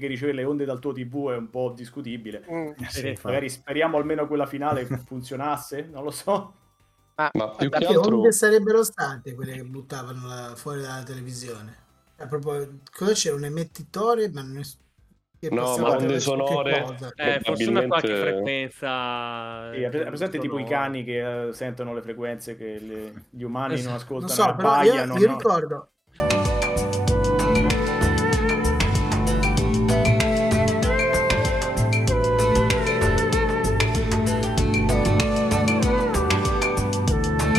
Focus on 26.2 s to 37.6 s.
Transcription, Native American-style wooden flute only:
Already playing: D5
27.07 B4
27.70 A4
29.89 E5
30.83 C5
32.08 C5
32.12 B4
32.70 A4
34.89 E5
34.93 D5
35.83 B4
36.14 G4
37.07 A4 B4

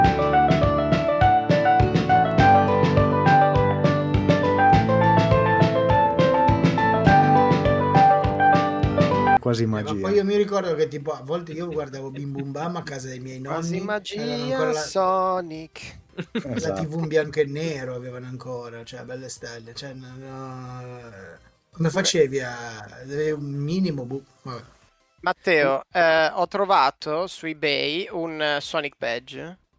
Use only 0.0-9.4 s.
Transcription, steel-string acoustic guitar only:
0.04 A3 D4 E4, muted steel-string acoustic guitar stroke
0.64 D4
0.93 E4
1.23 A2
1.52 E4
1.82 F#4
2.11 D4
2.40 G2 D3 B3 D4 G4
2.68 D3
2.99 B3
3.29 D4
3.57 G2
3.87 D4
4.16 G4
4.45 B3
4.74 A2
5.04 E3
5.32 A3
5.62 C4
5.89 E2
6.19 C4
6.48 E4
6.78 A3
7.05 G2 D3 B3 D4 G4
7.37 D3
7.66 B3
7.94 D4
8.24 G2
8.55 D4
8.84 G4
9.14 B3

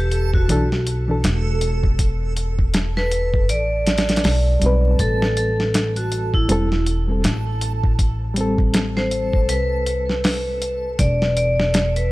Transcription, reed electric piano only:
0.48 E3 D4 A4
1.08 E3 D4 A4
4.59 G3 C4
4.66 B4
6.49 G3 C4 A4
7.08 G3 C4 A4
8.34 G3 C4
8.41 A4

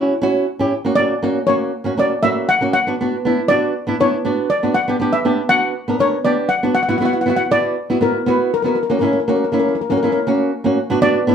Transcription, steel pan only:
0.95 D5
1.47 C#5
1.99 D5
2.23 E5
2.49 F#5
2.73 F#5
3.48 D5
4.01 C#5
4.50 D5
4.74 F#5
5.13 E5
5.49 F#5
6.00 C#5
6.25 D5
6.49 F#5
6.75 F#5
6.83 F#5
6.89 F#5
6.98 F#5
7.05 F#5
7.13 F#5
7.21 F#5
7.30 F#5
7.36 F#5
7.52 D5
8.02 A#4
8.28 B4
8.54 A#4
8.62 A#4
8.67 A#4
8.75 A#4
8.83 A#4
8.90 A#4
8.99 A#4
9.05 A#4
9.13 A#4
9.20 A#4
9.28 A#4
9.36 A#4
9.44 A#4
9.52 A#4
9.59 A#4
9.69 A#4
9.75 A#4
9.81 A#4
9.90 A#4
9.97 A#4
10.05 A#4
10.12 A#4
11.02 D5

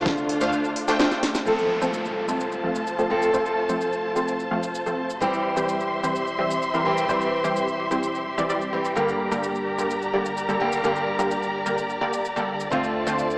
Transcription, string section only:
Already playing: D3 A3 D4 F4
1.47 F4 A4 C5 A5
5.22 G4 E5 C6
8.96 A#4 D5 A#5
12.71 F4 C5 A5

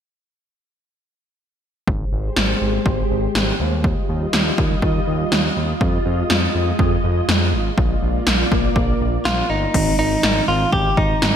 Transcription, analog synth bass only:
1.87 G#1
2.12 G#1
2.37 G#1
2.61 G#1
2.86 G#1
3.10 G#1
3.35 G#1
3.60 D#2
4.09 D#2
4.33 D#2
4.58 D#2
4.82 D#2
5.07 D#2
5.32 D#2
5.56 D#2
5.81 F2
6.06 F2
6.30 F2
6.55 F2
6.79 F2
7.04 F2
7.28 F2
7.53 G#1
7.78 A#1
8.02 A#1
8.27 A#1
8.52 A#1
8.76 A#1
9.01 A#1
9.25 A#1
9.50 G1
9.74 G#1
9.99 G#1
10.24 G#1
10.48 G#1
10.73 G#1
10.97 G#1
11.22 G#1

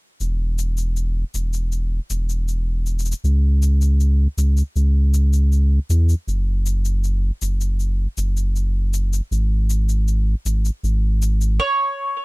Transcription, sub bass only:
0.20 E1
1.34 E1
2.10 E1
3.24 C#2
4.37 C#2
4.76 C#2
5.90 E2
6.27 F#1
7.42 F#1
8.17 F#1
9.31 G#1
10.45 G#1
10.83 G#1

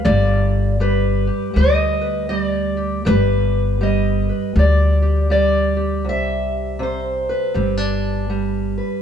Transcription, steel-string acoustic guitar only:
Already playing: F5
0.05 G3 D5
0.80 G3 B4
1.27 G4
1.54 G3 D#5
2.01 B4
2.29 G3 D#5
2.40 D5
2.77 G4
3.05 G3 B4
3.81 G3 D#5
4.29 B4
4.57 G3 D5
5.02 G4
5.30 G3 D5
5.77 G4
6.05 C3
6.09 E5
6.79 C3 C5
7.29 B4
7.54 G3 C4
7.77 D4
8.30 G3
8.78 B4

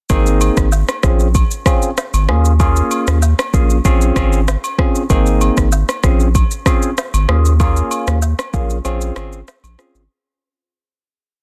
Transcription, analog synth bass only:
0.10 G#1
0.57 G#1
1.03 A#1
2.14 G#1
2.29 D#2
3.07 D#2
3.54 A#1
3.85 A#1
4.16 G#1
5.10 G#1
5.57 G#1
6.04 A#1
7.14 G#1
7.29 D#2
8.07 D#2
8.54 A#1
8.85 A#1
9.16 G#1
9.63 A#1
9.95 G#1

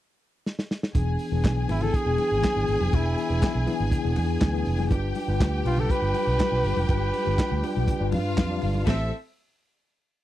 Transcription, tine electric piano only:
0.94 E3 B3 D4 G#4
1.31 E3 B3 D4 G#4
1.69 E3 B3 D4 E4
2.05 E3 B3 D4 G#4
2.55 E3 B3 D4 G#4
2.93 E3 B3 D4 G#4
3.30 E3 B3 D4 G#4
3.66 E3 B3 D4 E4
4.03 E3 B3 D4 G#4
4.53 E3 B3 D4 G#4
4.90 G3 D4 F4 B4
5.27 G3 D4 F4 B4
5.64 G3 D4 F4 B4
6.02 G3 D4 F4
6.51 G3 D4 F4 B4
6.89 G3 D4 F4 B4
7.25 G3 D4 F4 B4
7.63 G3 D4 F4 B4
8.00 G3 D4 F4 B4
8.49 G3 D4 F4 D5
8.87 A3 E4 G4 C5

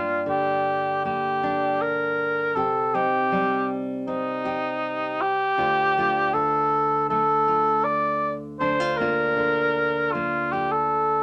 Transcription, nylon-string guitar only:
Already playing: G2 A#3 D4
0.26 D3
1.05 A#3
1.43 D4
2.56 C3 G4
2.94 C4 D#4
3.32 G3
4.07 C4
4.45 G4
5.58 D2 F4
5.97 A3 D4 F4
6.34 D3
7.10 A3
7.48 F4
8.60 D2 D4
8.80 F4
9.00 A#3 D4 F4
9.37 D3
10.15 A#3
10.53 F4

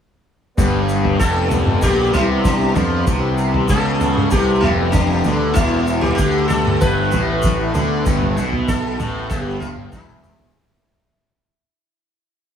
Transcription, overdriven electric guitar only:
0.58 G2
1.20 F2
1.83 A#2
2.13 C3
2.75 F3
3.07 C3
3.69 C#3
4.32 C3
4.63 F2
5.26 D3
5.57 E2
6.20 D3
6.82 G2
7.12 A2
7.74 D3
8.05 G2
8.36 B2
8.99 A2
9.31 G2
9.92 E2

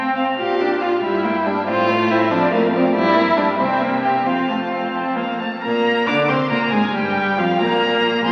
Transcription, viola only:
Already playing: C4
0.17 C4
0.38 F4
0.60 D4
0.82 F4
1.03 G3
1.25 A#3
1.46 G3
1.68 C4
1.88 A3
2.10 C4
2.31 F3
2.52 A3
2.73 F3
2.95 G3
3.15 A#3
3.37 G3
3.59 C4
3.81 A#3
4.04 C4
4.26 C4
4.49 A3
4.71 C4
4.94 C4
5.16 A#3
5.39 A3
5.62 A#3
6.07 D4
6.28 C4
6.50 A#3
6.72 G#3
6.93 G3
7.38 F3
7.61 A#3
8.25 F3

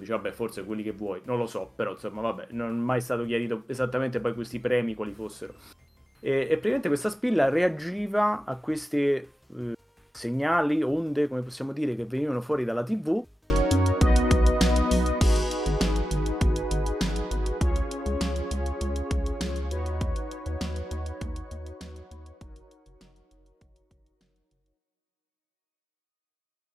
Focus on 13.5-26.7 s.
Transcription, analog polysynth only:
Already playing: C#4 D#4 F#4 A#4 C#5
14.01 B3 D#4 F#4 B4 D#5
15.21 D#4 F#4 G#4 B4
17.61 C#4 F4 G#4 C#5
19.71 D#4 F#4 B4 C#5
22.41 D#4 F#4 A#4 C#5

